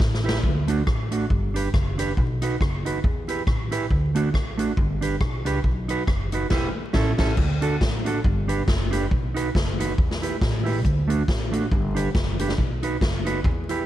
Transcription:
0.00 upright bass A1, kick, snare
0.14 snare
0.24 clean electric guitar E4 G4 B4
0.29 snare
0.43 upright bass D2, kick
0.68 clean electric guitar A3 D4 F#4, closed hi-hat
0.86 upright bass A1, muted clean electric guitar stroke, kick, cross-stick
1.11 clean electric guitar A3 D4 F#4, closed hi-hat
1.30 upright bass G1, kick
1.54 clean electric guitar D4 G4 B4, closed hi-hat
1.74 upright bass F#1, kick, cross-stick
1.98 clean electric guitar D4 G4 B4, closed hi-hat
2.17 upright bass B1, kick
2.42 clean electric guitar D#4 F#4 B4, closed hi-hat
2.61 upright bass F#1, muted clean electric guitar stroke, kick, cross-stick
2.85 clean electric guitar D#4 F#4 B4, closed hi-hat
3.04 upright bass E2, kick
3.28 clean electric guitar E4 G4 B4, closed hi-hat
3.47 upright bass A1, kick, cross-stick
3.71 clean electric guitar E4 G4 B4, closed hi-hat
3.90 upright bass D2, kick
4.15 clean electric guitar A3 D4 F#4, closed hi-hat
4.32 upright bass A1, muted clean electric guitar stroke, kick, cross-stick
4.57 clean electric guitar A3 D4 F#4, closed hi-hat
4.77 upright bass G1, kick
5.01 clean electric guitar D4 G4 B4, closed hi-hat
5.21 upright bass B1, kick, cross-stick
5.45 upright bass C#2, clean electric guitar D4 G4 B4, closed hi-hat
5.64 upright bass B1, kick
5.88 clean electric guitar D#4 F#4 B4, closed hi-hat
6.07 upright bass F#1, muted clean electric guitar stroke, kick, cross-stick
6.32 clean electric guitar D#4 F#4 B4, closed hi-hat
6.50 upright bass E1, clean electric guitar E4 G4 B4, kick, snare, crash
6.93 upright bass A1, clean electric guitar C#4 E4 A4, kick, snare
7.18 upright bass A1, clean electric guitar C#4 E4 A4, kick, snare, crash
7.37 upright bass D2, kick, crash
7.61 clean electric guitar D4 F#4 A4, closed hi-hat
7.81 upright bass A1, kick, snare
8.05 clean electric guitar D4 F#4 A4, closed hi-hat
8.24 upright bass G1, kick
8.48 clean electric guitar D4 G4 B4, closed hi-hat
8.66 upright bass F#1, muted clean electric guitar stroke, kick, snare
8.91 clean electric guitar D4 G4 B4, closed hi-hat
9.11 upright bass B1, kick
9.34 clean electric guitar D#4 F#4 B4, closed hi-hat
9.55 upright bass F#1, kick, snare
9.79 clean electric guitar D#4 F#4 B4, closed hi-hat
9.98 upright bass E2, kick
10.11 snare
10.22 clean electric guitar E4 G4 B4, closed hi-hat
10.41 upright bass A1, muted clean electric guitar stroke, kick, snare
10.64 clean electric guitar E4 G4 B4, open hi-hat
10.85 upright bass D2, kick, hi-hat pedal
11.08 clean electric guitar A3 D4 F#4, closed hi-hat
11.28 upright bass A1, kick, snare
11.51 clean electric guitar A3 D4 F#4, closed hi-hat
11.71 upright bass G1, kick
11.95 clean electric guitar D4 G4 B4, closed hi-hat
12.14 upright bass F#1, muted clean electric guitar stroke, kick, snare
12.39 clean electric guitar D4 G4 B4, closed hi-hat
12.49 snare
12.58 upright bass B1, kick
12.83 clean electric guitar D#4 F#4 B4, closed hi-hat
13.01 upright bass F#1, kick, snare
13.25 clean electric guitar D#4 F#4 B4, closed hi-hat
13.44 upright bass E2, kick
13.69 clean electric guitar E4 G4 B4, closed hi-hat

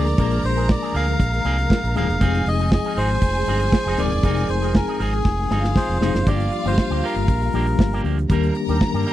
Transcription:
Already playing: fingered electric bass D2, tine electric piano F3 G#3 A#3 D4 G#4, string section A#4 A#5, melodica D5
0.07 closed hi-hat
0.18 fingered electric bass A#1, tine electric piano F3 G#3 A#3 D4 A#4, clean electric guitar F3 A#3 D4 A#4, kick, closed hi-hat
0.31 closed hi-hat
0.43 fingered electric bass A#1, melodica C5, muted clean electric guitar stroke, closed hi-hat
0.56 clean electric guitar F3 A#3 D4 G#4, closed hi-hat
0.69 melodica D5, kick, snare
0.82 clean electric guitar F3 A#3 D4 G#4, closed hi-hat
0.94 fingered electric bass D2, clean electric guitar F3 A#3 D4 G#4, melodica F5, open hi-hat
1.08 muted clean electric guitar stroke, closed hi-hat
1.20 fingered electric bass A#1, kick, closed hi-hat
1.33 muted clean electric guitar stroke, closed hi-hat
1.44 fingered electric bass C2, clean electric guitar F3 A#3 D4 G#4, closed hi-hat
1.58 muted clean electric guitar stroke, closed hi-hat
1.70 kick, snare
1.83 fingered electric bass A#1, muted clean electric guitar stroke, closed hi-hat
1.95 fingered electric bass D#1, tine electric piano F3 G#3 A#3 D4 G#4, clean electric guitar F3 A#3 D4 G#4, melodica F5, closed hi-hat
2.09 fingered electric bass E1, muted clean electric guitar stroke, closed hi-hat
2.20 fingered electric bass F1, tine electric piano F3 G#3 C4 D#4 G4, clean electric guitar F3 C4 D#4 G#4, string section G#4 G#5, kick, closed hi-hat
2.28 tine electric piano G#4
2.35 closed hi-hat
2.46 fingered electric bass F1, melodica D#5, closed hi-hat
2.59 clean electric guitar F3 C4 D#4 G#4, closed hi-hat
2.71 melodica D#5, muted clean electric guitar stroke, kick, snare
2.85 clean electric guitar F3 C4 D#4 G#4, closed hi-hat
2.97 fingered electric bass G#1, clean electric guitar F3 C4 D#4 G#4, melodica C5, open hi-hat
3.10 muted clean electric guitar stroke, closed hi-hat
3.22 fingered electric bass F1, kick, closed hi-hat
3.35 muted clean electric guitar stroke, closed hi-hat
3.46 fingered electric bass G1, clean electric guitar F3 C4 D#4 G#4, closed hi-hat
3.60 muted clean electric guitar stroke, closed hi-hat
3.72 muted clean electric guitar stroke, kick, snare
3.86 fingered electric bass F1, clean electric guitar F3 C4 D#4 G#4, closed hi-hat
3.97 fingered electric bass D#1, tine electric piano F3 G#3 C4 D#4 A#4, clean electric guitar F3 C4 D#4 G#4, melodica D5, snare, closed hi-hat
4.12 fingered electric bass E1, muted clean electric guitar stroke, closed hi-hat
4.22 fingered electric bass F1, tine electric piano F3 G#3 C4 D#4 G#4, clean electric guitar F3 C4 D#4 A#4, kick, closed hi-hat
4.37 closed hi-hat
4.48 fingered electric bass F1, melodica C5, closed hi-hat
4.62 clean electric guitar F3 C4 D#4 G#4, closed hi-hat
4.75 melodica A#4, muted clean electric guitar stroke, kick, snare
4.88 clean electric guitar F3 C4 D#4 G#4, closed hi-hat
5.00 fingered electric bass G#1, clean electric guitar F3 C4 D#4 G#4, melodica G#4, open hi-hat
5.13 muted clean electric guitar stroke, closed hi-hat
5.25 fingered electric bass F1, kick, snare
5.39 muted clean electric guitar stroke
5.50 fingered electric bass G1, clean electric guitar F3 C4 D#4 G#4, string section F4 F5, snare
5.64 muted clean electric guitar stroke, snare
5.76 melodica C5, kick, snare
5.89 fingered electric bass F1, muted clean electric guitar stroke
6.00 fingered electric bass F1, tine electric piano F3 G#3 C4 D#4 G#4, clean electric guitar F3 C4 D#4 G#4, snare
6.15 fingered electric bass F#1, muted clean electric guitar stroke, snare
6.26 fingered electric bass G1, tine electric piano F3 G3 A#3 D4 G4, clean electric guitar F3 A#3 D4 G4, string section F4 F5, melodica D5, kick, closed hi-hat
6.40 closed hi-hat
6.52 muted clean electric guitar stroke, closed hi-hat
6.65 fingered electric bass G1, tine electric piano F3 G3 A#3 D4 F4, clean electric guitar F3 A#3 D4 G4, melodica C5, closed hi-hat
6.73 tine electric piano G4
6.78 kick, snare
6.91 fingered electric bass D2, clean electric guitar F3 A#3 D4 G4, closed hi-hat
7.03 clean electric guitar F3 A#3 D4 G4, melodica A#4, open hi-hat
7.16 fingered electric bass G1, muted clean electric guitar stroke, closed hi-hat
7.28 fingered electric bass A#1, kick, closed hi-hat
7.42 muted clean electric guitar stroke, closed hi-hat
7.53 fingered electric bass A#1, clean electric guitar F3 A#3 D4 G4, tine electric piano F3 G3 A#3 D4 G4, closed hi-hat
7.67 muted clean electric guitar stroke, closed hi-hat
7.79 fingered electric bass G1, muted clean electric guitar stroke, kick, snare
7.93 clean electric guitar F3 A#3 D4 G4, closed hi-hat
8.04 fingered electric bass D2, clean electric guitar F3 A#3 D4 G4, open hi-hat
8.19 muted clean electric guitar stroke, closed hi-hat
8.29 fingered electric bass D#2, tine electric piano D#3 G3 A#3 D4 G4, clean electric guitar G3 A#3 D4 A#4, string section A#4 A#5, kick, closed hi-hat
8.43 closed hi-hat
8.55 muted clean electric guitar stroke, closed hi-hat
8.68 fingered electric bass D#2, tine electric piano D#3 F#3 A#3 D4 A#4, clean electric guitar G3 A#3 D4 G4, closed hi-hat
8.75 tine electric piano G3
8.81 kick, snare
8.94 fingered electric bass G2, clean electric guitar G3 A#3 D4 G4, closed hi-hat
9.06 clean electric guitar G3 A#3 D4 G4, open hi-hat

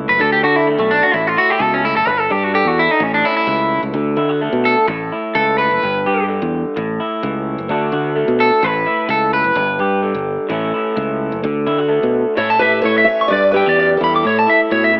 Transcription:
Already playing: clean electric guitar A2 E3 E4
0.08 fingered electric bass F#1, clean electric guitar B4
0.19 fingered electric bass D2, clean electric guitar D3 A4
0.32 clean electric guitar G4
0.43 fingered electric bass D3, clean electric guitar D4 F#4
0.56 clean electric guitar E4
0.67 clean electric guitar A3
0.78 fingered electric bass B1, clean electric guitar A3
0.91 clean electric guitar D4
1.03 clean electric guitar F#4
1.13 fingered electric bass A1, clean electric guitar A2 E4
1.27 clean electric guitar F4
1.37 clean electric guitar E4 F#4
1.50 clean electric guitar G4
1.60 fingered electric bass C#2, clean electric guitar B2 A4
1.74 clean electric guitar C#4
1.84 clean electric guitar A2 E4
1.96 fingered electric bass F#1, clean electric guitar A4
2.06 fingered electric bass G1, clean electric guitar B4, muted clean electric guitar stroke
2.20 clean electric guitar A4
2.30 fingered electric bass G2, clean electric guitar D4 G4
2.44 clean electric guitar F#4
2.54 clean electric guitar D3 G4
2.65 fingered electric bass E2, clean electric guitar F#4
2.79 clean electric guitar E4
2.91 clean electric guitar D#4
3.00 fingered electric bass A1, clean electric guitar A2 C#4
3.14 clean electric guitar D4
3.24 clean electric guitar C#4 E4
3.37 clean electric guitar E4
3.47 fingered electric bass C#2, clean electric guitar E3
3.83 fingered electric bass C#2
3.94 fingered electric bass D2, clean electric guitar D3
4.17 fingered electric bass D3, clean electric guitar E4
4.29 clean electric guitar F#4
4.41 clean electric guitar A3
4.53 fingered electric bass B2
4.65 clean electric guitar A4
4.88 fingered electric bass A1, clean electric guitar A2, muted clean electric guitar stroke
5.12 clean electric guitar E4
5.35 fingered electric bass C#2, clean electric guitar E3 A4
5.58 clean electric guitar B4
5.71 fingered electric bass F#1
5.83 fingered electric bass G1, clean electric guitar G2
6.06 fingered electric bass G2, clean electric guitar G4
6.28 clean electric guitar D3
6.42 fingered electric bass E2
6.76 fingered electric bass A1, clean electric guitar A2
7.00 clean electric guitar E4
7.23 fingered electric bass C#2, clean electric guitar E3
7.58 fingered electric bass F#1
7.69 fingered electric bass D2, clean electric guitar D3 A3 D4 F#4
7.92 fingered electric bass D3, clean electric guitar F#4
8.16 clean electric guitar A3
8.28 fingered electric bass B2
8.40 clean electric guitar A4
8.62 fingered electric bass A1, clean electric guitar A2 B4
8.86 clean electric guitar E4
9.09 fingered electric bass C#2, clean electric guitar E3 A4
9.33 clean electric guitar B4
9.44 fingered electric bass F#1
9.55 fingered electric bass G1, clean electric guitar G2
9.79 fingered electric bass G2, clean electric guitar G4
10.02 clean electric guitar D3
10.15 fingered electric bass G1
10.49 fingered electric bass A1, clean electric guitar A2 E3 A3 C#4 E4
10.74 clean electric guitar E4
10.96 fingered electric bass C#2, clean electric guitar E3
11.32 fingered electric bass F#1
11.43 fingered electric bass D2, clean electric guitar D3
11.66 fingered electric bass D3, clean electric guitar E4
11.78 clean electric guitar F#4
11.88 clean electric guitar A3
12.03 fingered electric bass B2
12.35 clean electric guitar A2 E3 A3 C#4 E4 C#5, fingered electric bass A2, steel-string acoustic guitar E4 A4
12.50 clean electric guitar A5
12.59 clean electric guitar E4 E5, steel-string acoustic guitar G4 B4
12.82 fingered electric bass A2, clean electric guitar E3 C#5, steel-string acoustic guitar A4 C#5
12.98 clean electric guitar E5
13.04 clean electric guitar C#4, steel-string acoustic guitar C#5 E5
13.21 clean electric guitar C#6
13.28 clean electric guitar G2, fingered electric bass G2, steel-string acoustic guitar B4 D5
13.33 clean electric guitar D5
13.52 clean electric guitar E4, steel-string acoustic guitar G4 B4
13.56 clean electric guitar G5
13.66 fingered electric bass E2, clean electric guitar G4 D5
13.77 clean electric guitar F#2 D5
13.97 fingered electric bass E2, clean electric guitar G2, steel-string acoustic guitar E4 A4
14.04 clean electric guitar B5
14.16 clean electric guitar D6
14.23 clean electric guitar A2 C#5, fingered electric bass A2
14.39 clean electric guitar A5
14.47 clean electric guitar E4 E5
14.70 fingered electric bass A2, clean electric guitar B2 C#5
14.84 clean electric guitar E5
14.93 clean electric guitar C#3

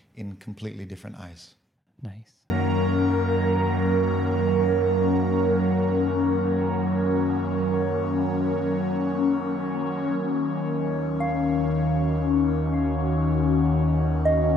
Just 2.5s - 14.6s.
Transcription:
Already playing: analog synth bass F#2, synth drone D#3 A#3, analog synth pad F#3 C#4 A#4
10.18 analog synth bass D#2, analog synth pad D#3
11.20 synth bell F5
11.49 analog synth pad F#4
14.25 synth bell D#5

